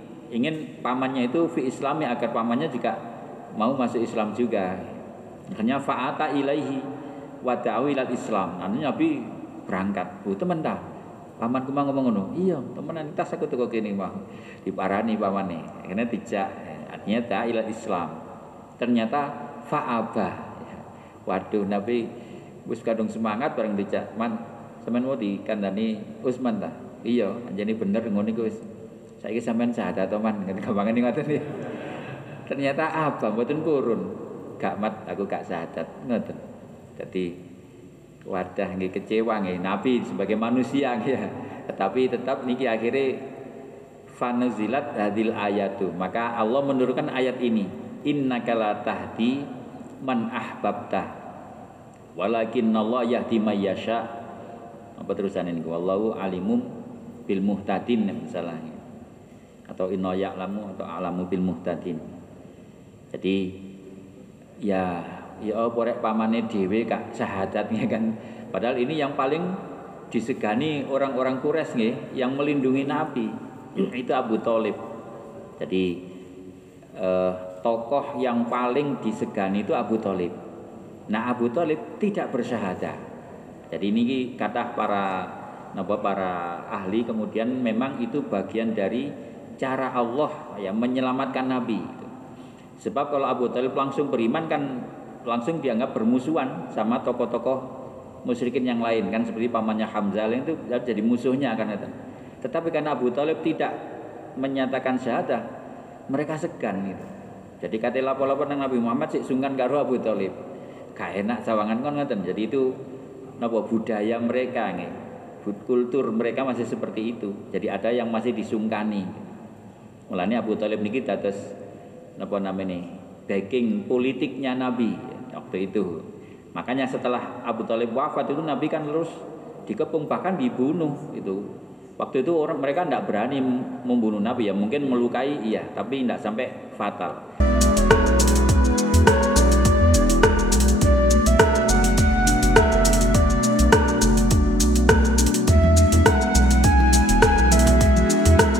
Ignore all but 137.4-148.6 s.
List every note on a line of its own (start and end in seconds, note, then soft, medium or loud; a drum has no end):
137.40 137.70 B1 medium
137.40 140.81 E3 medium
137.40 142.69 B3 medium
137.40 138.03 D4 medium
137.40 142.28 F#4 medium
137.40 142.53 G#4 medium
137.40 137.79 D5 loud
137.47 137.60 B3 medium
137.61 137.70 G#3 loud
137.61 open hi-hat medium
137.61 shaker medium
137.77 138.07 E1 loud
137.77 137.85 B3 medium
137.77 138.22 C#5 loud
137.77 open hi-hat soft
137.77 shaker soft
137.90 138.05 D4 loud
137.90 kick loud
137.90 cross-stick loud
137.90 open hi-hat soft
137.90 shaker soft
138.06 138.71 B1 loud
138.06 138.18 E4 medium
138.06 shaker soft
138.19 138.28 G#3 loud
138.19 139.07 B4 loud
138.19 open hi-hat soft
138.19 shaker medium
138.27 open hi-hat medium
138.35 138.47 B3 medium
138.35 open hi-hat soft
138.35 shaker soft
138.48 138.63 D4 medium
138.48 kick loud
138.48 open hi-hat medium
138.48 shaker soft
138.64 138.76 E4 medium
138.64 shaker soft
138.78 138.93 G#3 medium
138.78 shaker medium
138.93 139.03 E2 medium
138.93 open hi-hat soft
138.93 shaker soft
139.07 139.16 G#3 loud
139.07 139.39 C#5 loud
139.07 kick loud
139.07 cross-stick loud
139.07 open hi-hat medium
139.07 shaker soft
139.23 139.30 B3 medium
139.23 shaker soft
139.36 139.73 B1 medium
139.36 139.51 D4 loud
139.36 140.53 D5 loud
139.36 cross-stick soft
139.36 open hi-hat soft
139.36 shaker medium
139.52 139.64 E4 medium
139.52 open hi-hat soft
139.52 shaker soft
139.65 139.74 G#3 medium
139.65 kick loud
139.65 open hi-hat medium
139.65 shaker soft
139.81 139.96 E2 loud
139.81 139.93 B3 medium
139.94 140.54 E1 medium
139.94 140.09 D4 medium
139.94 open hi-hat medium
139.94 shaker medium
140.10 140.22 E4 medium
140.10 open hi-hat soft
140.10 shaker soft
140.23 140.38 G#3 medium
140.23 kick loud
140.23 cross-stick loud
140.23 open hi-hat soft
140.23 shaker soft
140.39 140.51 B3 medium
140.39 shaker soft
140.52 140.74 B1 loud
140.52 140.61 G#3 loud
140.52 open hi-hat soft
140.52 shaker medium
140.60 open hi-hat medium
140.68 140.76 B3 medium
140.68 open hi-hat soft
140.68 shaker soft
140.81 141.19 B1 loud
140.81 145.48 B2 medium
140.81 140.96 D4 loud
140.81 141.28 D5 loud
140.81 kick loud
140.81 open hi-hat medium
140.81 shaker soft
140.97 141.10 F#4 medium
141.11 141.20 A3 loud
141.11 shaker medium
141.18 145.48 F#3 medium
141.26 141.36 B1 medium
141.26 141.39 B3 medium
141.26 141.71 E5 loud
141.26 open hi-hat soft
141.26 shaker soft
141.36 147.35 D4 medium
141.36 cross-stick loud
141.36 open hi-hat medium
141.36 shaker soft
141.40 141.55 D4 medium
141.40 kick loud
141.55 141.68 F#4 medium
141.55 shaker soft
141.69 142.36 F#1 medium
141.69 141.84 A3 medium
141.69 141.98 F#5 loud
141.69 shaker medium
141.84 141.97 B3 medium
141.84 open hi-hat soft
141.84 shaker soft
141.97 142.07 A3 loud
141.97 142.58 F#5 loud
141.97 kick loud
141.97 open hi-hat medium
141.97 shaker soft
142.13 142.21 B3 medium
142.27 142.42 D4 loud
142.27 open hi-hat medium
142.27 shaker medium
142.42 142.63 F#1 loud
142.42 142.55 F#4 medium
142.42 open hi-hat soft
142.42 shaker soft
142.56 142.65 A3 loud
142.56 143.14 E5 loud
142.56 kick loud
142.56 cross-stick loud
142.56 open hi-hat soft
142.56 shaker soft
142.72 143.37 F#1 loud
142.72 142.84 B3 medium
142.72 shaker soft
142.85 143.00 D4 medium
142.85 open hi-hat soft
142.85 shaker medium
142.93 open hi-hat medium
143.01 143.14 F#4 medium
143.01 open hi-hat soft
143.01 shaker soft
143.14 143.30 A3 medium
143.14 143.98 D5 medium
143.14 kick loud
143.14 open hi-hat soft
143.14 shaker soft
143.30 143.43 B3 medium
143.30 shaker soft
143.43 143.53 A3 loud
143.43 shaker medium
143.59 143.69 B1 medium
143.59 143.67 B3 medium
143.59 open hi-hat soft
143.59 shaker soft
143.72 143.88 D4 loud
143.72 kick loud
143.72 cross-stick loud
143.72 open hi-hat medium
143.72 shaker soft
143.88 144.01 F#4 medium
143.88 shaker soft
144.02 144.62 F#1 medium
144.02 144.11 A3 loud
144.02 cross-stick soft
144.02 open hi-hat soft
144.02 shaker medium
144.17 144.30 B3 medium
144.17 open hi-hat soft
144.17 shaker soft
144.31 144.46 D4 medium
144.31 kick loud
144.31 open hi-hat medium
144.31 shaker soft
144.47 144.59 F#4 medium
144.60 145.27 B1 medium
144.60 144.75 A3 medium
144.60 open hi-hat medium
144.60 shaker medium
144.76 144.88 B3 medium
144.76 open hi-hat soft
144.76 shaker soft
144.89 144.99 A3 loud
144.89 kick loud
144.89 cross-stick medium
144.89 open hi-hat soft
144.89 shaker soft
145.05 145.13 B3 medium
145.05 shaker soft
145.18 145.34 D4 medium
145.18 open hi-hat soft
145.18 shaker medium
145.26 open hi-hat medium
145.34 145.46 F#4 medium
145.34 open hi-hat soft
145.34 shaker soft
145.48 145.85 E2 loud
145.48 148.60 E3 medium
145.48 145.57 G#3 medium
145.48 145.75 E5 medium
145.48 kick loud
145.48 open hi-hat medium
145.48 shaker soft
145.63 145.75 B3 medium
145.63 high conga medium
145.77 145.92 D4 medium
145.77 146.08 E5 medium
145.77 shaker medium
145.92 146.02 E2 medium
145.92 146.05 E4 medium
145.92 open hi-hat soft
145.92 low conga medium
145.92 shaker soft
145.97 148.60 B3 medium
146.06 146.21 G#3 medium
146.06 146.65 F#5 loud
146.06 kick loud
146.06 cross-stick medium
146.06 open hi-hat soft
146.06 shaker soft
146.21 146.34 B3 medium
146.21 shaker soft
146.35 147.02 B1 loud
146.35 146.44 G#3 medium
146.35 shaker medium
146.51 146.59 B3 medium
146.51 open hi-hat soft
146.51 muted conga soft
146.51 shaker soft
146.64 146.79 D4 loud
146.64 147.22 G#5 loud
146.64 kick loud
146.64 open hi-hat medium
146.64 shaker soft
146.80 146.92 E4 medium
146.80 muted conga soft
146.89 148.60 F#4 loud
146.89 muted conga soft
146.93 147.02 G#3 loud
146.93 148.60 G#4 medium
146.93 open hi-hat medium
146.93 shaker medium
147.09 147.40 E1 loud
147.09 147.21 B3 medium
147.09 open hi-hat soft
147.09 shaker soft
147.22 147.53 G#5 loud
147.22 kick loud
147.22 cross-stick medium
147.22 open hi-hat soft
147.22 shaker soft
147.38 148.04 B1 loud
147.38 147.50 E4 medium
147.38 shaker soft
147.52 147.66 G#3 medium
147.52 147.80 E5 loud
147.52 open hi-hat soft
147.52 muted conga medium
147.52 shaker medium
147.59 open hi-hat medium
147.66 147.79 B3 medium
147.66 open hi-hat soft
147.66 muted conga medium
147.66 high conga medium
147.66 low conga medium
147.66 shaker soft
147.80 147.89 G#3 loud
147.80 148.60 E5 medium
147.80 kick loud
147.80 open hi-hat medium
147.80 shaker soft
147.96 148.04 B3 medium
147.96 high conga medium
147.96 shaker soft
148.09 148.25 D4 loud
148.09 shaker medium
148.25 148.35 E2 medium
148.25 148.37 E4 medium
148.25 open hi-hat soft
148.25 low conga medium
148.25 shaker soft
148.39 148.48 G#3 loud
148.39 kick loud
148.39 cross-stick medium
148.39 open hi-hat medium
148.39 shaker soft
148.54 148.60 B3 medium
148.54 shaker soft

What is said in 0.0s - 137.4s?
ingin pamannya itu fi islami agar pamannya juga mau masuk Islam juga. Akhirnya fa'ata ilaihi wa ta'wilat Islam. Nanti Nabi berangkat. Bu temen dah. Paman kumang ngomong ngono. Iya, temenan tas aku tuh kene mah. Diparani pamane. Akhirnya tidak artinya ta'ilat Islam. Ternyata fa'abah. Waduh Nabi wis kadung semangat bareng dijak man. Sampean mau dikandani Usman ta? Iya jadi bener ngono iku wis. Saiki sampean syahadat to man? Gampangan ngoten ya? Ternyata apa mboten kurun. Gak mat aku gak syahadat. Ngoten. Jadi wadah nggih kecewa nggih. Nabi sebagai manusia ya. Tetapi tetap niki akhirnya fanuzilat hadil ayatu. Maka Allah menurunkan ayat ini. Innaka la tahdi man ahbabta. Walakin Allah yahdi may yasha. Apa terusan ini? Wallahu alimum bil muhtadin misalnya. Atau inna ya'lamu atau alamu bil muhtadin. Jadi ya ya porek pamane dhewe kak syahadatnya kan? Padahal ini yang paling disegani orang-orang kures nih yang melindungi Nabi itu Abu Talib. Jadi eh, tokoh yang paling disegani itu Abu Talib. Nah Abu Talib tidak bersyahadah. Jadi ini kata para napa para ahli kemudian memang itu bagian dari cara Allah ya menyelamatkan Nabi sebab kalau Abu Talib langsung beriman kan langsung dianggap bermusuhan sama tokoh-tokoh musyrikin yang lain. Kan seperti pamannya Hamzah itu jadi musuhnya kan itu tetapi karena Abu Talib tidak menyatakan syahadah, mereka segan gitu. Jadi kata lapor-lapor nang Nabi Muhammad sih sungkan karo Abu Talib. Gak enak sawangan kon ngoten. Jadi itu napa budaya mereka nih. Kultur mereka masih seperti itu. Jadi ada yang masih disungkani. Mulanya Abu Talib niki dados napa namanya backing politiknya Nabi waktu itu. Makanya setelah Abu Talib wafat itu Nabi kan terus dikepung bahkan dibunuh itu Waktu itu orang mereka tidak berani membunuh Nabi ya, mungkin melukai iya, tapi tidak sampai fatal.